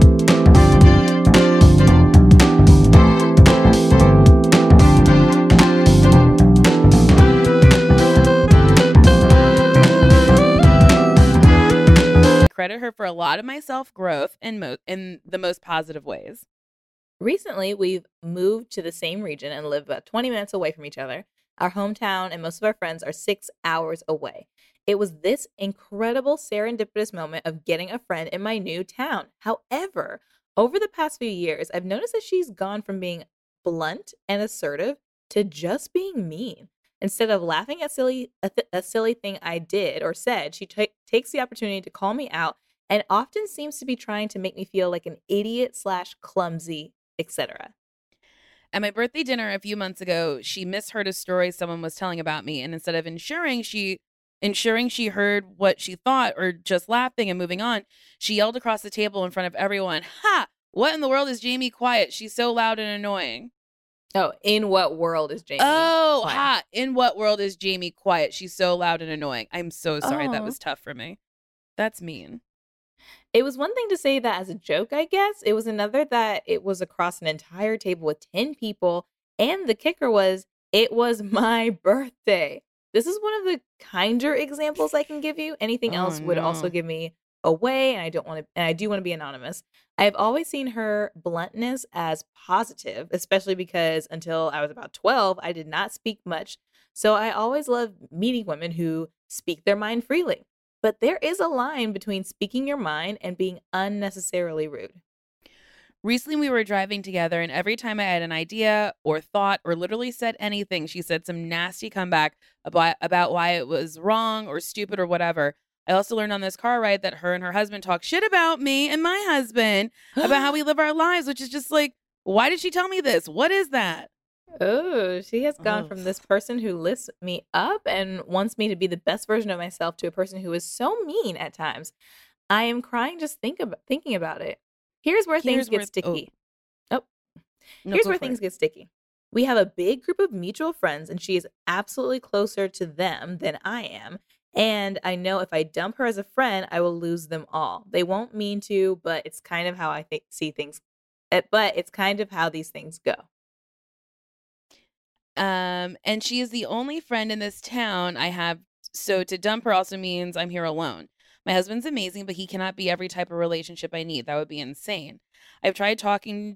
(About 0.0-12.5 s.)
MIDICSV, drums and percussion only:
0, 0, Header, 1, 2, 480
1, 0, Start_track
1, 0, Tempo, 530973
1, 733, Time_signature, 4, 2, 24, 8
1, 11268, End_track
2, 0, Start_track
2, 0, Title_t, "Drums"
2, 14, Note_on_c, 9, 36, 90
2, 15, Note_on_c, 9, 42, 73
2, 105, Note_off_c, 9, 36, 0
2, 105, Note_off_c, 9, 42, 0
2, 174, Note_on_c, 9, 42, 51
2, 256, Note_off_c, 9, 42, 0
2, 256, Note_on_c, 9, 38, 126
2, 256, Note_on_c, 9, 42, 76
2, 260, Note_on_c, 9, 39, 92
2, 346, Note_off_c, 9, 38, 0
2, 347, Note_off_c, 9, 42, 0
2, 351, Note_off_c, 9, 39, 0
2, 413, Note_on_c, 9, 36, 103
2, 494, Note_on_c, 9, 46, 75
2, 495, Note_off_c, 9, 36, 0
2, 495, Note_on_c, 9, 36, 91
2, 585, Note_off_c, 9, 36, 0
2, 585, Note_off_c, 9, 46, 0
2, 651, Note_on_c, 9, 42, 49
2, 733, Note_off_c, 9, 42, 0
2, 733, Note_on_c, 9, 42, 80
2, 734, Note_on_c, 9, 36, 125
2, 823, Note_off_c, 9, 42, 0
2, 824, Note_off_c, 9, 36, 0
2, 975, Note_on_c, 9, 42, 71
2, 1065, Note_off_c, 9, 42, 0
2, 1130, Note_on_c, 9, 42, 53
2, 1213, Note_off_c, 9, 42, 0
2, 1213, Note_on_c, 9, 42, 69
2, 1215, Note_on_c, 9, 38, 104
2, 1219, Note_on_c, 9, 39, 75
2, 1303, Note_off_c, 9, 42, 0
2, 1305, Note_off_c, 9, 38, 0
2, 1309, Note_off_c, 9, 39, 0
2, 1455, Note_on_c, 9, 36, 97
2, 1455, Note_on_c, 9, 46, 74
2, 1546, Note_off_c, 9, 36, 0
2, 1546, Note_off_c, 9, 46, 0
2, 1611, Note_on_c, 9, 42, 51
2, 1694, Note_off_c, 9, 42, 0
2, 1694, Note_on_c, 9, 42, 82
2, 1784, Note_off_c, 9, 42, 0
2, 1932, Note_on_c, 9, 36, 92
2, 1933, Note_on_c, 9, 42, 72
2, 2022, Note_off_c, 9, 36, 0
2, 2024, Note_off_c, 9, 42, 0
2, 2090, Note_on_c, 9, 36, 96
2, 2091, Note_on_c, 9, 42, 52
2, 2171, Note_off_c, 9, 42, 0
2, 2171, Note_on_c, 9, 38, 125
2, 2171, Note_on_c, 9, 42, 80
2, 2175, Note_on_c, 9, 39, 99
2, 2180, Note_off_c, 9, 36, 0
2, 2261, Note_off_c, 9, 38, 0
2, 2261, Note_off_c, 9, 42, 0
2, 2266, Note_off_c, 9, 39, 0
2, 2412, Note_on_c, 9, 46, 79
2, 2413, Note_on_c, 9, 36, 86
2, 2503, Note_off_c, 9, 46, 0
2, 2504, Note_off_c, 9, 36, 0
2, 2571, Note_on_c, 9, 42, 54
2, 2650, Note_off_c, 9, 42, 0
2, 2650, Note_on_c, 9, 42, 81
2, 2652, Note_on_c, 9, 36, 125
2, 2741, Note_off_c, 9, 42, 0
2, 2742, Note_off_c, 9, 36, 0
2, 2889, Note_on_c, 9, 42, 72
2, 2980, Note_off_c, 9, 42, 0
2, 3047, Note_on_c, 9, 42, 55
2, 3050, Note_on_c, 9, 36, 84
2, 3128, Note_off_c, 9, 42, 0
2, 3128, Note_on_c, 9, 42, 74
2, 3130, Note_on_c, 9, 38, 102
2, 3135, Note_on_c, 9, 39, 86
2, 3140, Note_off_c, 9, 36, 0
2, 3219, Note_off_c, 9, 42, 0
2, 3221, Note_off_c, 9, 38, 0
2, 3225, Note_off_c, 9, 39, 0
2, 3373, Note_on_c, 9, 46, 78
2, 3464, Note_off_c, 9, 46, 0
2, 3530, Note_on_c, 9, 42, 50
2, 3613, Note_off_c, 9, 42, 0
2, 3613, Note_on_c, 9, 42, 77
2, 3703, Note_off_c, 9, 42, 0
2, 3852, Note_on_c, 9, 36, 88
2, 3853, Note_on_c, 9, 42, 72
2, 3942, Note_off_c, 9, 36, 0
2, 3943, Note_off_c, 9, 42, 0
2, 4012, Note_on_c, 9, 42, 50
2, 4093, Note_off_c, 9, 42, 0
2, 4093, Note_on_c, 9, 38, 121
2, 4093, Note_on_c, 9, 42, 78
2, 4097, Note_on_c, 9, 39, 91
2, 4183, Note_off_c, 9, 38, 0
2, 4183, Note_off_c, 9, 42, 0
2, 4188, Note_off_c, 9, 39, 0
2, 4252, Note_on_c, 9, 36, 97
2, 4334, Note_off_c, 9, 36, 0
2, 4334, Note_on_c, 9, 36, 86
2, 4334, Note_on_c, 9, 46, 78
2, 4424, Note_off_c, 9, 36, 0
2, 4424, Note_off_c, 9, 46, 0
2, 4491, Note_on_c, 9, 42, 54
2, 4572, Note_off_c, 9, 42, 0
2, 4572, Note_on_c, 9, 42, 85
2, 4662, Note_off_c, 9, 42, 0
2, 4813, Note_on_c, 9, 42, 69
2, 4903, Note_off_c, 9, 42, 0
2, 4972, Note_on_c, 9, 42, 52
2, 4973, Note_on_c, 9, 38, 60
2, 5053, Note_off_c, 9, 42, 0
2, 5053, Note_on_c, 9, 42, 80
2, 5055, Note_off_c, 9, 38, 0
2, 5055, Note_on_c, 9, 38, 102
2, 5059, Note_on_c, 9, 39, 82
2, 5143, Note_off_c, 9, 42, 0
2, 5145, Note_off_c, 9, 38, 0
2, 5149, Note_off_c, 9, 39, 0
2, 5297, Note_on_c, 9, 46, 79
2, 5387, Note_off_c, 9, 46, 0
2, 5453, Note_on_c, 9, 42, 50
2, 5533, Note_off_c, 9, 42, 0
2, 5533, Note_on_c, 9, 42, 81
2, 5624, Note_off_c, 9, 42, 0
2, 5772, Note_on_c, 9, 42, 74
2, 5862, Note_off_c, 9, 42, 0
2, 5931, Note_on_c, 9, 42, 50
2, 6011, Note_on_c, 9, 38, 116
2, 6012, Note_off_c, 9, 42, 0
2, 6012, Note_on_c, 9, 42, 82
2, 6016, Note_on_c, 9, 39, 93
2, 6102, Note_off_c, 9, 38, 0
2, 6102, Note_off_c, 9, 42, 0
2, 6106, Note_off_c, 9, 39, 0
2, 6252, Note_on_c, 9, 46, 80
2, 6342, Note_off_c, 9, 46, 0
2, 6409, Note_on_c, 9, 38, 65
2, 6410, Note_on_c, 9, 42, 54
2, 6492, Note_off_c, 9, 42, 0
2, 6492, Note_on_c, 9, 36, 119
2, 6492, Note_on_c, 9, 42, 79
2, 6499, Note_off_c, 9, 38, 0
2, 6582, Note_off_c, 9, 36, 0
2, 6583, Note_off_c, 9, 42, 0
2, 6731, Note_on_c, 9, 42, 67
2, 6821, Note_off_c, 9, 42, 0
2, 6890, Note_on_c, 9, 36, 79
2, 6891, Note_on_c, 9, 42, 53
2, 6971, Note_off_c, 9, 42, 0
2, 6971, Note_on_c, 9, 42, 69
2, 6973, Note_on_c, 9, 38, 98
2, 6977, Note_on_c, 9, 39, 88
2, 6981, Note_off_c, 9, 36, 0
2, 7061, Note_off_c, 9, 42, 0
2, 7063, Note_off_c, 9, 38, 0
2, 7068, Note_off_c, 9, 39, 0
2, 7215, Note_on_c, 9, 46, 72
2, 7306, Note_off_c, 9, 46, 0
2, 7373, Note_on_c, 9, 42, 50
2, 7454, Note_off_c, 9, 42, 0
2, 7454, Note_on_c, 9, 42, 78
2, 7545, Note_off_c, 9, 42, 0
2, 7691, Note_on_c, 9, 36, 94
2, 7694, Note_on_c, 9, 42, 78
2, 7781, Note_off_c, 9, 36, 0
2, 7784, Note_off_c, 9, 42, 0
2, 7852, Note_on_c, 9, 42, 49
2, 7929, Note_on_c, 9, 38, 126
2, 7930, Note_off_c, 9, 42, 0
2, 7930, Note_on_c, 9, 42, 81
2, 7934, Note_on_c, 9, 39, 98
2, 8020, Note_off_c, 9, 38, 0
2, 8020, Note_off_c, 9, 42, 0
2, 8024, Note_off_c, 9, 39, 0
2, 8089, Note_on_c, 9, 36, 94
2, 8171, Note_on_c, 9, 46, 83
2, 8172, Note_off_c, 9, 36, 0
2, 8172, Note_on_c, 9, 36, 89
2, 8261, Note_off_c, 9, 46, 0
2, 8262, Note_off_c, 9, 36, 0
2, 8328, Note_on_c, 9, 42, 53
2, 8410, Note_off_c, 9, 42, 0
2, 8410, Note_on_c, 9, 36, 116
2, 8410, Note_on_c, 9, 42, 86
2, 8500, Note_off_c, 9, 42, 0
2, 8501, Note_off_c, 9, 36, 0
2, 8650, Note_on_c, 9, 42, 74
2, 8741, Note_off_c, 9, 42, 0
2, 8808, Note_on_c, 9, 42, 55
2, 8891, Note_off_c, 9, 42, 0
2, 8891, Note_on_c, 9, 42, 74
2, 8893, Note_on_c, 9, 38, 110
2, 8898, Note_on_c, 9, 39, 75
2, 8982, Note_off_c, 9, 42, 0
2, 8984, Note_off_c, 9, 38, 0
2, 8988, Note_off_c, 9, 39, 0
2, 9133, Note_on_c, 9, 46, 77
2, 9134, Note_on_c, 9, 36, 94
2, 9224, Note_off_c, 9, 46, 0
2, 9225, Note_off_c, 9, 36, 0
2, 9292, Note_on_c, 9, 42, 51
2, 9371, Note_off_c, 9, 42, 0
2, 9371, Note_on_c, 9, 42, 86
2, 9462, Note_off_c, 9, 42, 0
2, 9611, Note_on_c, 9, 36, 88
2, 9611, Note_on_c, 9, 42, 73
2, 9701, Note_off_c, 9, 36, 0
2, 9701, Note_off_c, 9, 42, 0
2, 9770, Note_on_c, 9, 36, 92
2, 9772, Note_on_c, 9, 42, 51
2, 9852, Note_off_c, 9, 42, 0
2, 9852, Note_on_c, 9, 38, 122
2, 9852, Note_on_c, 9, 42, 78
2, 9857, Note_on_c, 9, 39, 88
2, 9860, Note_off_c, 9, 36, 0
2, 9942, Note_off_c, 9, 38, 0
2, 9943, Note_off_c, 9, 42, 0
2, 9947, Note_off_c, 9, 39, 0
2, 10094, Note_on_c, 9, 46, 81
2, 10095, Note_on_c, 9, 36, 94
2, 10185, Note_off_c, 9, 36, 0
2, 10185, Note_off_c, 9, 46, 0
2, 10253, Note_on_c, 9, 42, 51
2, 10334, Note_off_c, 9, 42, 0
2, 10334, Note_on_c, 9, 36, 126
2, 10334, Note_on_c, 9, 42, 88
2, 10424, Note_off_c, 9, 36, 0
2, 10424, Note_off_c, 9, 42, 0
2, 10574, Note_on_c, 9, 42, 72
2, 10664, Note_off_c, 9, 42, 0
2, 10731, Note_on_c, 9, 42, 51
2, 10732, Note_on_c, 9, 36, 83
2, 10813, Note_off_c, 9, 42, 0
2, 10813, Note_on_c, 9, 42, 72
2, 10815, Note_on_c, 9, 38, 105
2, 10820, Note_on_c, 9, 39, 81
2, 10823, Note_off_c, 9, 36, 0
2, 10904, Note_off_c, 9, 42, 0
2, 10906, Note_off_c, 9, 38, 0
2, 10910, Note_off_c, 9, 39, 0
2, 11057, Note_on_c, 9, 46, 79
2, 11148, Note_off_c, 9, 46, 0
2, 11214, Note_on_c, 9, 42, 51
2, 11268, Note_off_c, 9, 42, 0
2, 11268, End_track
0, 0, End_of_file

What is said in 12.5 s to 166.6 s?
credit her for a lot of my self growth in, mo- in the most positive ways. Recently, we've moved to the same region and live about 20 minutes away from each other. Our hometown and most of our friends are six hours away. It was this incredible serendipitous moment of getting a friend in my new town. However, over the past few years, I've noticed that she's gone from being blunt and assertive to just being mean. Instead of laughing at silly a, th- a silly thing I did or said, she ta- takes the opportunity to call me out and often seems to be trying to make me feel like an idiot slash clumsy, etc. At my birthday dinner a few months ago, she misheard a story someone was telling about me, and instead of ensuring she ensuring she heard what she thought or just laughing and moving on, she yelled across the table in front of everyone, "Ha! What in the world is Jamie quiet? She's so loud and annoying." Oh, in what world is Jamie? oh, quiet? ha! In what world is Jamie quiet? She's so loud and annoying. I'm so sorry that oh. was tough for me. That's mean. It was one thing to say that as a joke, I guess. It was another that it was across an entire table with 10 people. And the kicker was, it was my birthday. This is one of the kinder examples I can give you. Anything Oh, else would also give me away, and I don't want to, and I do want to be anonymous. I have always seen her bluntness as positive, especially because until I was about 12, I did not speak much. So I always loved meeting women who speak their mind freely. But there is a line between speaking your mind and being unnecessarily rude. Recently, we were driving together, and every time I had an idea or thought or literally said anything, she said some nasty comeback about, about why it was wrong or stupid or whatever. I also learned on this car ride that her and her husband talk shit about me and my husband about how we live our lives, which is just like, why did she tell me this? What is that? Oh, she has gone Oh. from this person who lifts me up and wants me to be the best version of myself to a person who is so mean at times. I am crying just think about thinking about it. Here's where Here's things get where- sticky. No, Here's where things it. get sticky. We have a big group of mutual friends, and she is absolutely closer to them than I am. And I know if I dump her as a friend, I will lose them all. They won't mean to, but it's kind of how I think see things. eh, But it's kind of how these things go. Um, and she is the only friend in this town I have. So to dump her also means I'm here alone. My husband's amazing, but he cannot be every type of relationship I need. That would be insane. I've tried talking